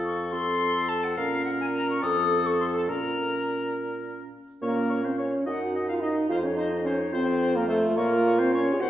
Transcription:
Already playing: F2 C4 F4 A4
0.05 C#6
0.32 C4 A4 C6
0.89 A5
1.04 F#5
1.17 A#2 C#4 A#4 F5
1.45 F#5
1.60 G#5
1.74 A#5
1.90 C#6
2.02 F2 C4 A4 D#6
2.46 C#6
2.60 C6
2.76 A5
2.88 A#2 C#4 A#4 A#5
4.61 A#2 A#3 C#4 A#4 C#5
4.89 C#5
5.04 C4 C5
5.18 C#4 C#5
5.46 F#2 D#4 F#4 D#5 F#5
5.75 D#5
5.88 F4 F5
6.02 D#4 D#5
6.29 F2 F4 C5 F5
6.43 C#4 C#5
6.56 D#4 C5 D#5
6.84 C#4 C5 C#5
7.13 F2 C4 F4 C5
7.42 C5
7.55 A#3 A#4
7.68 A3 A4 C5
7.96 A#2 A#3 A#4 C#5
8.26 C#5
8.39 C4 C5
8.52 C#4 C#5
8.74 G#4
8.80 D#2 F#4 C5 F#5

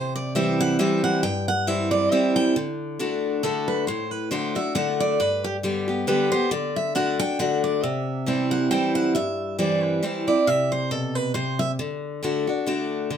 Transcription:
Already playing: C3 C5
0.16 D5
0.35 E3 G3 C4 E4 E5
0.61 F#5
0.79 E3 G3 C4 E4 E5
1.04 F#5
1.23 G2 G5
1.48 F#5
1.67 E3 G3 C4 E4 E5
1.91 D5
2.11 E3 G3 C4 E4 E5
2.36 G5
2.56 D3
2.99 D3 A3 D4 F#4
3.43 D3 A3 D4 F#4 A4
3.68 B4
3.87 A2 C5
4.11 B4
4.31 D3 A3 D4 F#4 C5
4.55 D4 F#4 E5
4.75 D3 A3 D4 F#4 F#5
5.00 D5
5.20 G2 B4
5.44 G4
5.63 D3 G3 B3 G4
5.88 B3 G4
6.07 D3 G3 B3 G4 B4
6.32 B3 G4 C5
6.51 D3 D5
6.76 E5
6.95 D3 A3 D4 F#4 F#5
7.19 D4 F#4 G5
7.39 D3 A3 D4 F#4 F#5
7.64 D5
7.83 C3 E5
8.26 E3 G3 C4 E4
8.51 F#5
8.71 E3 G3 C4 E4 G5
8.95 F#5
9.15 G2 E5
9.59 E3 G3 C4 E4 D5
9.84 B4
10.03 E3 G3 C4 E4 C5
10.27 C4 E4 D5
10.47 C3 E5
10.72 C5
10.91 B2 A4
11.15 B4
11.34 C3 C5
11.59 E5
11.79 D3
12.23 D3 A3 D4 F#4
12.47 D4 F#4
12.66 D3 A3 D4 F#4
13.10 D3

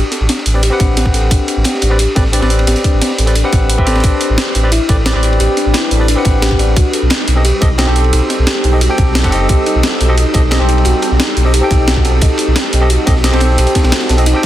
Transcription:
Already playing: G4
0.11 A4, snare, closed hi-hat, ride
0.21 A1
0.29 D4, snare, closed hi-hat, ride
0.38 snare
0.46 A1, closed hi-hat, open hi-hat
0.54 C4 G4 B4 D5
0.63 G4, closed hi-hat, ride
0.70 C4 G4 B4 F#5
0.80 A1 D4, kick, snare, closed hi-hat, ride
0.97 G4, snare, closed hi-hat, ride
1.06 A1, kick
1.14 A4, closed hi-hat, ride
1.31 A1 D4, kick, closed hi-hat, ride
1.48 closed hi-hat, ride
1.57 A1
1.64 G4, snare, closed hi-hat, ride
1.74 snare
1.82 A1 D4, closed hi-hat, ride
1.90 C4 G4 B4 D5
1.99 G4, closed hi-hat, ride
2.15 A1 C4 G4 A4 B4 D5, kick, snare, closed hi-hat, ride
2.25 snare
2.32 C4 D4 G4 B4 D5, closed hi-hat, ride
2.40 A1 C4 G4 B4 D5, snare, ride
2.50 snare, closed hi-hat
2.59 ride
2.67 A1 G4, snare, closed hi-hat, ride
2.76 snare, closed hi-hat
2.84 D4, kick, closed hi-hat, ride
2.93 A1
3.01 G4, snare, closed hi-hat, ride
3.10 snare
3.18 A1 A4, closed hi-hat, open hi-hat
3.26 C4 G4 B4 D5, closed hi-hat
3.35 D4, closed hi-hat, ride
3.44 C4 G4 B4 F#5
3.52 A1, kick, snare, closed hi-hat, ride
3.70 B4, closed hi-hat
3.78 A1 C4 G4 B4 E5, kick
3.85 C4 G4 A4 B4 D5, snare, closed hi-hat, ride
3.95 snare, ride
3.99 snare, ride
4.04 A1 G3 C4 D4 B4, kick, closed hi-hat, ride
4.21 closed hi-hat, ride
4.30 A1
4.38 G4, snare, closed hi-hat, ride
4.47 snare
4.55 A1 D4, closed hi-hat, ride
4.63 C4 G4 B4 D5
4.72 E4, closed hi-hat, ride
4.88 A1 C4 G4 A4 B4 D5, kick, closed hi-hat, ride
5.05 C4 D4 G4 B4 D5, snare, closed hi-hat, ride
5.13 A1 C4 G4 B4 D5
5.23 closed hi-hat, ride
5.33 ride
5.40 A1 G4, closed hi-hat, ride
5.57 D4, snare, closed hi-hat, ride
5.66 A1
5.74 E4, snare, closed hi-hat, ride
5.83 snare
5.91 A1 A4, closed hi-hat, open hi-hat
5.99 C4 G4 B4 D5
6.08 D4, closed hi-hat, ride
6.15 C4 G4 B4 F#5
6.25 A1, kick, snare, closed hi-hat, ride
6.42 G4, snare, closed hi-hat, ride
6.51 A1, kick
6.59 D4, closed hi-hat, ride
6.76 B1 D#4 F#4 A4, kick, closed hi-hat, ride
6.93 A4, closed hi-hat, ride
7.02 B1
7.10 D#4, snare, closed hi-hat, ride
7.20 snare
7.28 B1, closed hi-hat, ride
7.36 C4 G4 A4 D#5
7.45 G4, closed hi-hat, ride
7.61 B1 C4 D#4 G4 A4 D#5, kick, closed hi-hat, ride
7.78 C4 F#4 G4 A4 D#5, snare, closed hi-hat, ride
7.86 B1 C4 G4 A4 C5
7.96 A4, closed hi-hat, ride
8.04 ride
8.13 B1 D#4, closed hi-hat, ride
8.30 snare, closed hi-hat, ride
8.39 B1
8.47 G4, snare, closed hi-hat, ride
8.56 snare
8.64 B1 D#4, closed hi-hat, open hi-hat
8.72 C4 G4 A4 D#5
8.81 F#4, closed hi-hat, ride
8.89 C4 G4 A4 G5
8.98 B1 A4, kick, snare, closed hi-hat, ride
9.15 D#4, snare, closed hi-hat, ride
9.23 F#1 C4 G4 A4 F#5, kick, snare, closed hi-hat, ride
9.31 C4 G4 A4 D#5, closed hi-hat, ride
9.49 B1 G4, kick, closed hi-hat, ride
9.66 D#4, closed hi-hat, ride
9.75 B1
9.83 F#4, snare, closed hi-hat, ride
9.93 snare
10.01 B1 A4, closed hi-hat, ride
10.08 C4 G4 A4 D#5
10.18 D#4, closed hi-hat, ride
10.33 B1 C4 G4 A4 D#5, kick, closed hi-hat, ride
10.51 C4 G4 A4 D#5, snare, closed hi-hat, ride
10.58 B1 C4 G4 A4 C5
10.69 D#4, closed hi-hat, ride
10.78 ride
10.85 B1 F#4, closed hi-hat, ride
11.02 A4, snare, closed hi-hat, ride
11.11 B1
11.20 D#4, snare, closed hi-hat, ride
11.28 snare
11.37 B1, closed hi-hat, open hi-hat
11.45 C4 G4 A4 D#5
11.54 G4, closed hi-hat, ride
11.61 C4 G4 A4 G5
11.71 B1 D#4, kick, snare, closed hi-hat, ride
11.87 F#4, snare, closed hi-hat, ride
11.96 B1, kick
12.05 A4, closed hi-hat, ride
12.21 B1 D#4, kick, closed hi-hat, ride
12.38 closed hi-hat, ride
12.48 B1
12.56 G4, snare, closed hi-hat, ride
12.65 snare
12.73 B1 D#4, closed hi-hat, ride
12.81 C4 G4 A4 D#5
12.90 F#4, closed hi-hat, ride
13.06 B1 C4 G4 A4 D#5, kick, snare, closed hi-hat, ride
13.16 snare
13.23 C4 D#4 G4 A4 D#5, snare, closed hi-hat, open hi-hat
13.31 B1 C4 G4 A4 C5, snare, ride
13.40 snare, closed hi-hat, ride
13.50 snare
13.58 B1 G4, closed hi-hat, ride
13.67 closed hi-hat
13.75 D#4, kick, snare, closed hi-hat, ride
13.84 B1, snare, ride
13.92 F#4, snare, closed hi-hat, ride
14.01 snare, ride
14.09 B1 A4, snare, closed hi-hat, ride
14.17 C4 G4 A4 D#5, closed hi-hat
14.26 D#4, closed hi-hat, ride
14.33 C4 G4 A4 G5

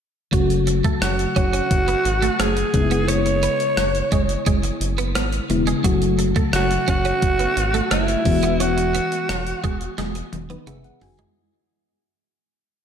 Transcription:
0.31 F#1 C#3 F#3 A3 F#4, kick, closed hi-hat
0.50 closed hi-hat
0.67 muted clean electric guitar stroke, closed hi-hat
0.84 A3, kick, closed hi-hat
1.02 F#1 F#4, muted clean electric guitar stroke, cross-stick, closed hi-hat
1.19 closed hi-hat
1.36 F#1 C#4 F#4, kick, closed hi-hat
1.53 C#4, closed hi-hat
1.71 F#1, kick, closed hi-hat
1.88 B3, closed hi-hat
2.05 G#1, muted clean electric guitar stroke, closed hi-hat
2.22 A3, closed hi-hat
2.39 F#1 A3 G#4, cross-stick, closed hi-hat
2.57 muted clean electric guitar stroke, closed hi-hat
2.73 F#1 C#3 G#3 B3 D#4, kick, closed hi-hat
2.82 E4
2.91 B3, closed hi-hat
3.08 C#4 C#5, closed hi-hat
3.26 muted clean electric guitar stroke, closed hi-hat
3.43 B3, closed hi-hat
3.60 closed hi-hat
3.77 F#1, cross-stick, closed hi-hat
3.95 closed hi-hat
4.12 F#1 G#3, kick, closed hi-hat
4.29 closed hi-hat
4.46 F#1 G#3, kick, closed hi-hat
4.63 muted clean electric guitar stroke, closed hi-hat
4.81 F#1, closed hi-hat
4.98 B3, closed hi-hat
5.15 G#1 B3, cross-stick, closed hi-hat
5.32 closed hi-hat
5.49 E1 C#3 G#3 B3 E4, muted clean electric guitar stroke, closed hi-hat
5.67 G#3, closed hi-hat
5.83 F#1 C#3 F#3 A3 F#4, kick, closed hi-hat
6.02 closed hi-hat
6.19 muted clean electric guitar stroke, closed hi-hat
6.36 A3, kick, closed hi-hat
6.53 F#1 F#4, muted clean electric guitar stroke, cross-stick, closed hi-hat
6.71 closed hi-hat
6.88 F#1 C#4 F#4, kick, closed hi-hat
7.05 C#4, closed hi-hat
7.22 F#1, kick, closed hi-hat
7.39 B3, closed hi-hat
7.57 G#1, muted clean electric guitar stroke, closed hi-hat
7.74 A3, closed hi-hat
7.91 F#1 A3 E4, cross-stick, closed hi-hat
8.08 muted clean electric guitar stroke, closed hi-hat
8.24 E1 E3 G#3 B3 F#4, kick, open hi-hat
8.43 B3, closed hi-hat
8.60 C#4 F#4, closed hi-hat
8.78 muted clean electric guitar stroke, closed hi-hat
8.95 B3, closed hi-hat
9.12 closed hi-hat
9.29 E1, cross-stick, closed hi-hat
9.47 closed hi-hat
9.64 E1 G#3, kick, closed hi-hat
9.81 closed hi-hat
9.98 E1 G#3, snare, closed hi-hat
10.15 muted clean electric guitar stroke, closed hi-hat
10.33 E1, closed hi-hat, high tom
10.50 B3 D#4 B4, closed hi-hat, high tom
10.67 F#1 B3 G#4 E5, closed hi-hat, mid tom
10.84 F#5, closed hi-hat
11.01 F#1 F#4 G#5, muted clean electric guitar stroke, floor tom, open hi-hat
11.19 G#3 E4, closed hi-hat, floor tom

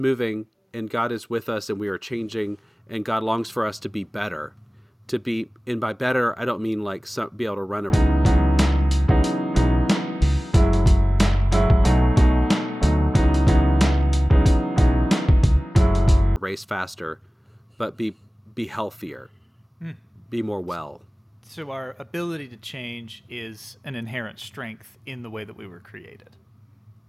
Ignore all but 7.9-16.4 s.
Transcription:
7.92 C#2 C#3 E3 F#3 B3 D#4, kick, closed hi-hat
8.25 C#3 E3 F#3 B3 D#4, kick, closed hi-hat
8.59 snare, closed hi-hat
8.91 closed hi-hat
9.08 C#2 C#3 E3 F#3 B3 D#4, kick
9.24 closed hi-hat
9.54 B1 C#3 E3 F#3 B3 D#4, closed hi-hat
9.89 snare, closed hi-hat
10.22 C#2, open hi-hat
10.53 F#1 A2 F#3 G#3 E4, kick, closed hi-hat
10.73 closed hi-hat
10.86 kick, closed hi-hat
11.20 snare, closed hi-hat
11.51 A2 F#3 G#3 E4, closed hi-hat
11.70 G#1, kick
11.84 B1 B2 F#3 A3 D#4, closed hi-hat
12.16 B1 B2 F#3 A3 D#4, kick, closed hi-hat
12.50 snare, closed hi-hat
12.81 D2 B2 F#3 A3 D#4, closed hi-hat
13.14 C#2 C#3 E3 F#3 B3 D#4, kick, closed hi-hat
13.34 closed hi-hat
13.46 C#3 E3 F#3 B3 D#4, kick, closed hi-hat
13.81 snare, closed hi-hat
14.13 closed hi-hat
14.30 C#2 C#3 E3 F#3 B3 D#4, kick
14.46 kick, closed hi-hat
14.76 B1 C#3 E3 F#3 B3 D#4, kick, closed hi-hat
15.11 snare, closed hi-hat
15.29 kick
15.43 C#2, kick, closed hi-hat
15.75 F#1 A2 F#3 G#3 E4, kick, closed hi-hat
15.95 closed hi-hat
16.08 kick, closed hi-hat

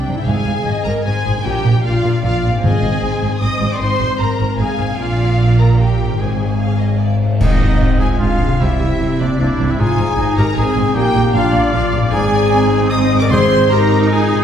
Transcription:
Already playing: C3 G3 C4 D4 C5 G5
0.07 C2 G#2 C3
0.13 A#3 E4
0.18 D#4 E5
0.22 G#1 G#4 C5 F5
0.27 G#2 G#5
0.46 G#1 G#2
0.65 G#1 G#2 D#5
0.84 G#1 G#2 A#4 A#5
1.04 G#1 G#2 G#4 C5 G#5
1.25 G#1 G#2 A#2
1.32 A#3
1.37 D4
1.41 G4 D5 G5
1.45 A#1 A#2 A#4
1.64 A#1 A#2
1.85 A#1 A#2 F4 D5 F5
2.03 A#1 A#2
2.24 A#1 A#2 F4 D5 F5
2.43 A#1 G#2 A#2
2.50 C4
2.55 D#4
2.59 G#1 G#2 G#4 C5 G#5
2.64 G#2 D#5
2.83 G#1 G#2
3.02 G#1 G#2 C5
3.22 G#1 G#2
3.40 G#1 G#2 D#5 D#6
3.61 G#1 G#2
3.68 C4 D6
3.72 F4 D5
3.77 C5 C6
3.81 G#1 G#2 C5
3.99 G#1 G#2
4.20 G#1 G#2 A#4 A#5
4.40 G#1 G#2
4.58 G#1 G#2 G#4 F5 G#5
4.78 G#1 G#2 A#2
4.86 A#3
4.90 D4
4.95 A#1 D5 F5
4.99 A#2 F4 D5
5.58 A#4 A#5
5.78 G4 A#4 G5
6.02 G#2
6.07 C4
6.11 D#3
6.16 G#1 G#2 G#4 C5 G#5
6.59 F5
6.81 D#5
6.99 D5
7.20 G#2 C5
7.28 A#3
7.32 C4
7.37 G#1 G#2 D#4 C5 D#5, concert bass drum, crash
7.42 C4 D#4 D#5
7.60 G#1 G#2
7.81 G#1 G#2 C4
7.99 G#1 G#2 F4 G#4 G#5
8.19 G#1 G#2 G#3 D4 F4 F5
8.40 G#1 G#2 C3
8.48 G3
8.52 C4
8.57 C2 C4 E4 C5 E5
8.61 C3 G3 E4 E5
8.79 C2 C3
8.99 C2 C3 C4
9.19 C2 C3 A#3 D4 D5
9.38 C2 C3 A#3 D4 E4 D5
9.58 C2 G#2 C3
9.66 A#3 C4 E4 E5
9.70 D#4 E4
9.75 G#1 G#2 F4 G#4 C5 G#5
9.79 D#4 G#4 G#5
9.97 G#1 G#2
10.17 G#1 G#2 D#4
10.36 G#1 G#2 G4 A#4 A#5
10.56 G#1 G#2 C4 D#4 G#4 G#5
10.76 G#1 G#2 A#2
10.82 A#3
10.87 F4
10.92 A#1 A#2 D#4 G4 D5 G5
10.96 A#3 G5
11.15 A#1 A#2
11.33 A#1 A#2 D4 F4 D5 F5
11.53 A#1 A#2
11.72 A#1 A#2 D4 F4 F5
11.93 A#1 G#2 A#2
12.00 C4
12.05 D#4
12.09 G#1 G#2 D#4 G#4 C5 G#5
12.52 C4
12.90 C5 D#5 D#6
13.14 G#2
13.18 C4 A#4 D5 D6
13.22 F4 D5
13.27 G#2 C4 C5 C6
13.32 G#4 C5
13.69 D#4 G4 A#4 A#5
14.09 F4 G#4 G#5
14.33 A#2
14.37 A#3

